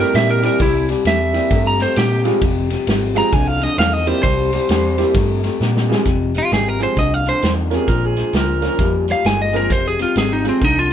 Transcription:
Already playing: C3 G3 A3 A#3 C4 E4 G4
0.00 A#4
0.14 A#2 C3 A#3 E5, snare, ride
0.30 A#4
0.42 C3 G3 A#3 C4 E4 G4 A#4, snare, ride
0.60 C2 C3 G3 E4, kick, snare, ride
0.89 C3 G3, snare, ride
1.05 E2 C3 G3 E5, snare, ride
1.33 C3 G3 A#3 C4 E4 G4, snare, ride
1.51 G2 C3 A3, kick, snare, ride
1.67 A#5
1.79 C3 A3 C5, snare, ride
1.96 A#2 C3 A#3 G4, snare, ride
2.24 C3 F3 G3 G#3 C4 F4 G#4, snare, ride
2.42 F1 F2 C3, kick, snare, ride
2.70 F2 C3, snare, ride
2.87 G#1 F2 C3, snare, ride
3.15 F2 C3 F3 G#3 C4 F4 G#4 A#5, snare, ride
3.32 C2 F2 D3 G#5, kick, snare, ride
3.48 F5
3.60 F2 D3 D#5, snare, ride
3.78 E2 F2 D#3 F5, snare, ride
3.93 D#5
4.06 F2 C3 G3 A#3 C4 E4 G4 C5, snare, ride
4.23 C2 C3 G3 C5, kick, snare, ride
4.53 C3 G3, snare, ride
4.69 E2 C3 G3, snare, ride
4.98 C3 G3 A#3 C4 E4 G4, snare, ride
5.14 G2 C3 A3, kick, snare, ride
5.43 C3 A3, snare, ride
5.60 A#2 C3 A#3, snare
5.77 snare
5.88 C3 F3 G3 G#3 C4 F4 G#4, snare
6.05 F1 F2 C3, kick, snare, closed hi-hat
6.34 F2 C3 F4, snare, closed hi-hat
6.51 G#1 F2 C3 G#4, snare, closed hi-hat
6.68 A#4
6.79 F2 C3 F3 G#3 C4 F4 G#4, snare, closed hi-hat
6.83 C5
6.97 C2 F2 D3 D#5, kick, snare, closed hi-hat
7.14 F5
7.26 F2 D3 C5, snare, closed hi-hat
7.42 E2 F2 D#3, snare, closed hi-hat
7.70 F2 C3 F3 A#3 C#4 F4 A#4, snare, closed hi-hat
7.76 G#4
7.88 A#1 A#2 F3 A#4, kick, snare, closed hi-hat
8.06 G#4
8.17 A#2 F3, snare, closed hi-hat
8.33 C#2 A#2 F3 A#4, snare, closed hi-hat
8.61 A#2 F3 A#3 C#4 F4 A#4, snare, closed hi-hat
8.67 A#4
8.79 F2 A#2 G3, kick, snare, closed hi-hat
9.08 A#2 G3 F5, snare, closed hi-hat
9.25 G1 A#2 G#3 G#5, snare, closed hi-hat
9.42 D#5
9.53 A#2 F3 G#3 C4 F4 A#4, snare, closed hi-hat
9.70 F1 F2 C3 C5, kick, snare, closed hi-hat
9.88 G#4
9.99 F2 C3 F4, snare, closed hi-hat
10.16 G#1 F2 C3 G#4, snare, closed hi-hat
10.33 D#4
10.43 F2 C3 F3 G#3 C4 F4 G#4, snare, closed hi-hat
10.49 C4
10.61 C2 F2 D3 D#4, kick, snare, closed hi-hat
10.79 F4

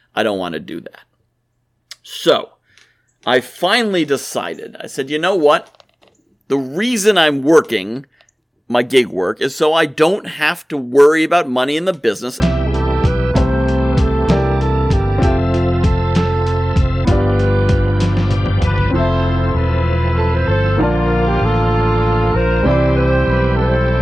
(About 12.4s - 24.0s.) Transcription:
Already playing: C2 B2 C3 E3 G3 E4 G4 E5
12.42 E5, snare, closed hi-hat
12.67 G#4
12.74 A4, closed hi-hat
13.04 B1 B4, kick, closed hi-hat
13.34 C2 C3 E3 A3 C4 E4 G4 C5, kick, closed hi-hat
13.68 closed hi-hat
13.92 B4
13.97 A4, kick, closed hi-hat
14.28 C2 C3 D#3 A#3 D4 E4 A4 D5, snare, closed hi-hat
14.32 G4
14.37 E3
14.61 A4, closed hi-hat
14.90 G1 G4, kick, closed hi-hat
15.18 C4 F4, kick
15.22 F1 F3 C4 G4 A4 E5, closed hi-hat
15.54 F4, closed hi-hat
15.84 A4, kick, closed hi-hat
16.15 A4, snare, closed hi-hat
16.47 closed hi-hat
16.76 F1, kick, closed hi-hat
17.04 G1 G2 B3 F4 B4, kick, closed hi-hat
17.08 F3 B3 D4 G4 D5
17.39 closed hi-hat
17.69 kick, closed hi-hat
18.00 snare, closed hi-hat
18.17 snare
18.30 G5, closed hi-hat, high tom
18.46 mid tom
18.62 G1 B4 A5, closed hi-hat, mid tom
18.78 floor tom
18.91 F1 F3 C4 E4 C5
18.95 F3 C4 E4 A4 E5
19.54 E1 E4 B4
20.18 A4
20.35 C5
20.47 G1 A4 C5
20.77 A#1 D3 F3 A#3 D4 F4
20.81 A#3 D4 A#4 D5 A5
21.27 G4
21.41 A1 A4
22.33 A#1 A#4 C5
22.63 C2 E3 G3 C4 E4 G4 C5 D5
22.67 E4 G4 B5
22.96 C5
23.27 B1 B4
23.57 E4 A4 C5

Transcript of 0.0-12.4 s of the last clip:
I don't want to do that. So, I finally decided. I said, you know what? The reason I'm working my gig work is so I don't have to worry about money in the business